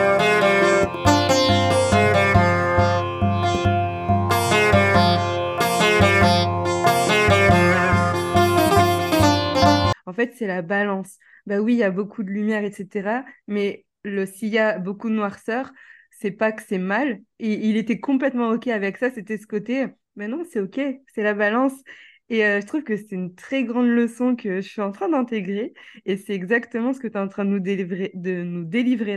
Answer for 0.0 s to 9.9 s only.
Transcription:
Already playing: tanpura F2 C3 F3, sitar G3
0.19 tanpura F3, sitar G#3, tabla tin
0.41 sitar G3, tabla na
0.62 sitar F4, tabla te
0.73 tabla te
0.79 tanpura F3
0.83 tabla ke
0.94 tabla te
1.05 sitar D4, tabla na, tabla ge
1.29 sitar C4
1.40 tanpura F2
1.49 sitar F4, tabla na, tabla ge
1.70 sitar A#3, tabla te
1.92 sitar G#3, tabla na, tabla ge
2.02 tanpura C3
2.14 sitar G3
2.34 sitar F3, tabla tin, tabla ge
2.62 tanpura F3
2.77 sitar F4, tabla tin, tabla ge
3.22 tanpura F3, tabla tin, tabla ge
3.43 sitar F4, tabla na
3.55 tabla ke
3.65 tabla na, tabla ge
3.83 tanpura F2
4.09 tabla tin, tabla ge
4.30 sitar A#3, tabla na
4.45 tanpura C3
4.51 sitar G#3, tabla te
4.72 sitar G3, tabla tin, tabla ge
4.94 sitar F3, tabla na, tabla ge
5.05 tanpura F3
5.16 sitar F4
5.58 sitar A#3, tabla na
5.64 tanpura F3
5.80 sitar G#3, tabla te
6.00 sitar G3, tabla tin, tabla ge
6.21 tanpura F2, sitar F3, tabla na, tabla ge
6.65 sitar F4
6.84 tanpura C3, sitar A#3, tabla na
7.07 sitar G#3, tabla te
7.28 sitar G3, tabla tin, tabla ge
7.47 tanpura C3, sitar F3 F4, tabla tin, tabla ge
7.72 sitar F4
7.92 sitar F4, tabla tin, tabla ge
8.09 tanpura F3
8.14 sitar F4
8.34 sitar F4, tabla tin, tabla ge
8.56 sitar D#4, tabla na
8.66 tanpura F3, tabla ke
8.71 sitar G4
8.76 sitar F4, tabla na, tabla ge
8.99 sitar F4
9.12 sitar D#4
9.19 sitar D4, tabla tin, tabla ge
9.28 tanpura F2
9.55 sitar C4
9.62 sitar D4, tabla na, tabla ge
9.84 sitar F4, tabla ge
9.89 tanpura C3

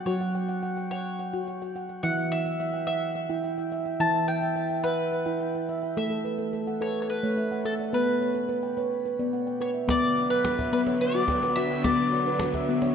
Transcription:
Already playing: handpan G5
0.06 handpan F#3 F#4 F#5, mandolin C#5
0.21 handpan F#5
0.35 handpan G5
0.49 handpan F#5
0.63 handpan F#5
0.77 handpan G5
0.91 mandolin C#5, handpan F#5 G5
1.19 handpan F#5
1.33 handpan F#4 G5
1.48 handpan G5
1.62 handpan G5
1.76 handpan F#5
1.89 handpan G5
2.03 handpan E3 E4 E5, mandolin F#5
2.18 handpan E5
2.31 mandolin E5, handpan F#5
2.46 handpan E5
2.60 handpan E5
2.73 handpan G5
2.87 mandolin E5, handpan E5 F#5
3.15 handpan E5
3.30 handpan E4 G5
3.44 handpan G5
3.58 handpan G5
3.72 handpan E5
3.86 handpan G5
4.00 handpan E3 E4, mandolin A5
4.14 handpan E5
4.28 mandolin G5, handpan G5
4.42 handpan E5
4.56 handpan E5
4.70 handpan G5
4.84 mandolin B4, handpan E5 F#5
5.12 handpan E5
5.26 handpan E4 G5
5.41 handpan G5
5.55 handpan G5
5.69 handpan E5
5.83 handpan G5
5.97 handpan A3 A4, mandolin E5
6.10 handpan A4
6.25 handpan B4
6.39 handpan A4
6.53 handpan A4
6.67 handpan F#5
6.81 handpan A4 B4, mandolin C#5
7.02 mandolin C#5
7.09 handpan A4, mandolin B4
7.23 handpan A3 C#5
7.37 handpan E5
7.51 handpan F#5
7.65 handpan A4, mandolin A4
7.79 handpan D5
7.93 handpan B3 B4, mandolin B4
8.07 handpan B4
8.21 handpan C#5
8.35 handpan B4
8.49 handpan B4
8.63 handpan G5
8.77 handpan B4 C#5
9.05 handpan B4
9.19 handpan B3 D5
9.33 handpan F#5
9.47 handpan G5
9.60 handpan B4, mandolin C#5
9.74 handpan E5
9.88 string section D3 F#3 B3, handpan B3, mandolin D5, cajon bass, cajon slap
10.30 handpan B4, mandolin B4, cajon slap
10.45 cajon slap
10.59 handpan E5, cajon bass
10.72 handpan B3, mandolin B4
10.87 handpan C#5, cajon slap
11.01 handpan B4, mandolin D5
11.15 handpan F#4, cajon slap
11.28 handpan G5, cajon bass, cajon slap
11.43 handpan B4, cajon slap
11.56 handpan F#4, mandolin E5
11.71 handpan G5
11.84 handpan B3, mandolin D5, cajon bass, cajon slap
12.13 handpan D5
12.26 handpan B4, cajon slap
12.39 cajon slap
12.54 handpan E5, cajon bass, cajon slap
12.69 handpan B3
12.82 handpan C#5, cajon slap

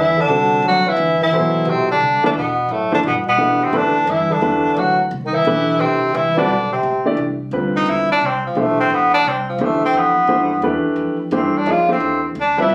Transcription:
Already playing: upright bass E2, bass clarinet E3, tenor saxophone E4
0.18 bass clarinet D3, tenor saxophone D4
0.28 upright bass C2, grand piano D3 G3 C4 F#4 A4
0.62 upright bass D2, bass clarinet F#3
0.68 tenor saxophone F#4
0.84 bass clarinet E3, muted upright bass stroke
0.89 tenor saxophone E4
0.96 upright bass G1
1.19 bass clarinet E3, muted upright bass stroke
1.23 tenor saxophone E4
1.31 upright bass A1, grand piano B2 F#3 E4 A4 C5
1.65 upright bass B1, bass clarinet C3
1.70 tenor saxophone C4
1.90 bass clarinet D3, tenor saxophone D4
2.00 upright bass C2
2.22 bass clarinet D3, grand piano E3 A3 D4 G4 B4, tenor saxophone D4, muted upright bass stroke
2.34 upright bass E2, bass clarinet B2
2.38 tenor saxophone B3
2.69 upright bass F#2, bass clarinet A2, tenor saxophone A3
2.92 bass clarinet D3, grand piano E3 A3 D4 G4 C5, tenor saxophone D4
3.03 upright bass G2, bass clarinet B2
3.07 tenor saxophone B3
3.26 bass clarinet B2, tenor saxophone B3
3.37 upright bass B2, grand piano E3 A3 D4 G4 B4
3.61 bass clarinet C3, tenor saxophone C4
3.73 upright bass A2, bass clarinet D3, grand piano E3 A3 D4 G4 B4
3.77 tenor saxophone D4
4.06 upright bass G2, bass clarinet E3, tenor saxophone E4
4.31 bass clarinet D3, tenor saxophone D4
4.41 upright bass E2, grand piano E3 A3 D4 G4 B4
4.77 upright bass D2, bass clarinet F#3, tenor saxophone F#4
5.11 upright bass C2
5.24 bass clarinet D#3, tenor saxophone D#4
5.34 bass clarinet E3, tenor saxophone E4
5.45 upright bass B1, grand piano E3 A3 D4 G4 B4
5.80 upright bass E2, bass clarinet C3, tenor saxophone C4
6.02 muted upright bass stroke
6.13 upright bass C2, bass clarinet E3, tenor saxophone E4
6.36 bass clarinet D3, grand piano G3 C4 F#4 B4 D5, tenor saxophone D4
6.49 upright bass B1
6.72 bass clarinet C3, tenor saxophone C4
6.83 upright bass A1
7.05 grand piano E3 A3 D4 G4 D5
7.17 upright bass C2
7.51 upright bass D2, grand piano D3 G3 C4 F4 B4
7.77 tenor saxophone D#4
7.86 upright bass E2
7.90 tenor saxophone E4
8.09 tenor saxophone D4, muted upright bass stroke
8.21 upright bass C2
8.26 tenor saxophone C4
8.46 tenor saxophone F3
8.55 upright bass B1, grand piano E3 A3 D4 G4 C5
8.61 tenor saxophone A3
8.80 tenor saxophone C4
8.90 upright bass A1, tenor saxophone B3
9.14 tenor saxophone D4
9.25 upright bass C2, tenor saxophone C4
9.49 tenor saxophone F3
9.58 upright bass D2, grand piano E3 A3 D4 G4 C5
9.64 tenor saxophone A3
9.81 muted upright bass stroke
9.85 tenor saxophone C4
9.94 upright bass F2
9.98 tenor saxophone B3
10.27 upright bass G2, grand piano E3 A3 D4 G4 C5
10.62 upright bass E2, grand piano E3 A3 D4 G4 B4
10.84 muted upright bass stroke
10.96 upright bass F2
11.31 upright bass G2, grand piano E3 A3 D4 G4 C5
11.36 tenor saxophone C4
11.58 tenor saxophone D4
11.66 upright bass F2, grand piano F3 A#3 D#4 G#4 C#5
11.72 tenor saxophone F4
11.89 grand piano E3 A3 D4 G4 C5, tenor saxophone C4
12.00 upright bass E2
12.35 upright bass D2
12.40 tenor saxophone D4
12.58 grand piano G3 C4 F4 B4 E5, tenor saxophone E4
12.70 upright bass B1

